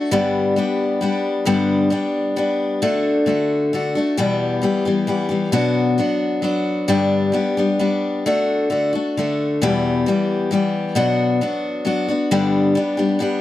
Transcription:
Already playing: A3 D4 F#4
0.11 G2 D3 G3 B3 D4 G4
0.56 G3 B3 D4 G4
1.01 G3 B3 D4 G4
1.45 G2 D3 G3 B3 D4 G4
1.90 G3 B3 D4 G4
2.36 G3 B3 D4 G4
2.82 D3 A3 D4 F#4
3.26 D3 A3 D4 F#4
3.73 D3 A3 D4 F#4
3.95 A3 D4 F#4
4.17 E2 B2 E3 G3 B3 G4
4.62 E3 G3 B3 G4
4.85 E3 G3 B3 G4
5.07 E3 G3 B3 G4
5.29 E3 G3 B3 G4
5.52 B2 F#3 B3 D4 F#4
5.98 F#3 B3 D4 F#4
6.42 F#3 B3 D4 F#4
6.88 G2 D3 G3 B3 D4 G4
7.32 G3 B3 D4 G4
7.57 G3 B3 D4 G4
7.79 G3 B3 D4 G4
8.26 D3 A3 D4 F#4
8.70 D3 A3 D4 F#4
8.93 A3 D4 F#4
9.17 D3 A3 D4 F#4
9.62 E2 B2 E3 G3 B3 G4
10.06 E3 G3 B3 G4
10.51 E3 G3 B3 G4
10.95 B2 F#3 B3 D4 F#4
11.41 F#3 B3 D4 F#4
11.85 F#3 B3 D4 F#4
12.08 B3 D4 F#4
12.31 G2 D3 G3 B3 D4 G4
12.75 G3 B3 D4 G4
12.97 G3 B3 D4 G4
13.19 G3 B3 D4 G4

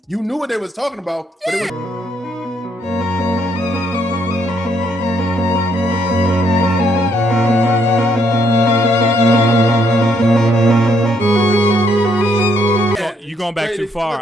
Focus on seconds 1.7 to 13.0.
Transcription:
Already playing: B2 D#3 B4
1.84 F#3
2.03 B3
2.24 D#4
2.44 B3
2.64 F#3
2.82 F#2 A#3 C#5 A#5
3.00 C#4 A#4
3.18 A#3 C#5
3.37 C#4 A#4
3.55 A#3 C#5 D#6
3.74 C#4 A#4
3.92 F#2 A#3 C#5 C#6
4.12 C#4 A#4
4.28 A#3 C#5 D#6
4.40 C#6
4.46 C#4 A#4 B5
4.57 C#6
4.64 A#3 C#5 B5
4.82 C#4 A#4
5.01 F#2 A#3 C#5 A#5
5.19 C#4 A#4
5.37 A#3 C#5 A#5
5.55 C#4 A#4
5.74 A#3 C#5 B5
5.91 C#4 A#4
6.09 F#2 A#3 C#5
6.25 C#4 A#4
6.45 A#3 C#5 A#5
6.61 C#4 A#4
6.77 A#3 C#5 G#5
6.96 C#4 A#4
7.12 A#2 A#3 C#5 F#5
7.30 C#4 A#4
7.47 A#3 C#5
7.64 C#4 A#4
7.81 A#3 C#5
7.98 C#4 A#4
8.15 A#2 A#3 C#5 F5
8.31 C#4 A#4
8.48 A#3 C#5
8.66 C#4 A#4
8.83 A#3 C#5
9.01 C#4 A#4
9.16 A#2 A#3 C#5
9.33 C#4 A#4
9.51 A#3 C#5
9.67 C#4 A#4
9.84 A#3 C#5
10.01 C#4 A#4
10.18 A#2 A#3 C#5
10.35 C#4 A#4
10.53 A#3 C#5
10.69 C#4 A#4
10.86 A#3 C#5
11.03 C#4 A#4
11.20 G#2 G#4 B4 C#6
11.36 F#4 G#4
11.52 G#4 B4
11.70 F#4
11.75 G#4
11.87 G#4 B4 B5
12.05 F#4 G#4
12.21 G#2 G#4 B4 D#6
12.39 F#4 G#4
12.56 G#4 B4 C#6
12.75 F#4 G#4
12.91 G#4 B5

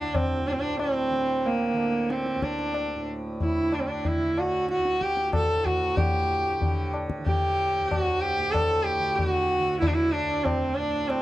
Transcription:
Already playing: D2 A2 D3 D4
0.15 C4, tabla na, tabla ge
0.47 A2 D4, tabla te
0.52 C4
0.60 D4
0.79 C4, tabla na
1.10 D3
1.45 A#3, tabla tin
1.73 D3
1.77 tabla na
2.10 C4, tabla te
2.26 tabla te
2.35 D2
2.42 D4, tabla ke
2.59 tabla te
2.74 tabla na
2.95 A2
3.41 E4, tabla tin, tabla ge
3.56 D3
3.72 D4, tabla na
3.80 C4
3.87 D4
4.05 E4, tabla tin, tabla ge
4.16 D3
4.38 F#4, tabla na
4.69 F#4, tabla te
4.77 D2
4.85 tabla te
5.01 G4, tabla ke
5.17 tabla te
5.33 A4, tabla na, tabla ge
5.39 A2
5.65 F#4, tabla ge
5.96 G4, tabla tin, tabla ge
6.01 A2
6.60 D3, tabla tin, tabla ge
6.94 tabla na
7.10 tabla ke
7.19 D3
7.26 G4, tabla tin, tabla ge
7.80 D2
7.89 F#4, tabla na, tabla ge
8.21 G4
8.39 A2
8.51 A4, tabla na, tabla ge
8.83 G4
8.98 D3
9.16 G4, tabla tin, tabla ge
9.27 F#4
9.58 D3
9.80 E4, tabla tin, tabla ge
9.88 D4
9.94 E4
10.12 D4, tabla na
10.19 D2
10.44 C4, tabla na, tabla ge
10.76 D4
10.80 A2
11.08 C4, tabla na

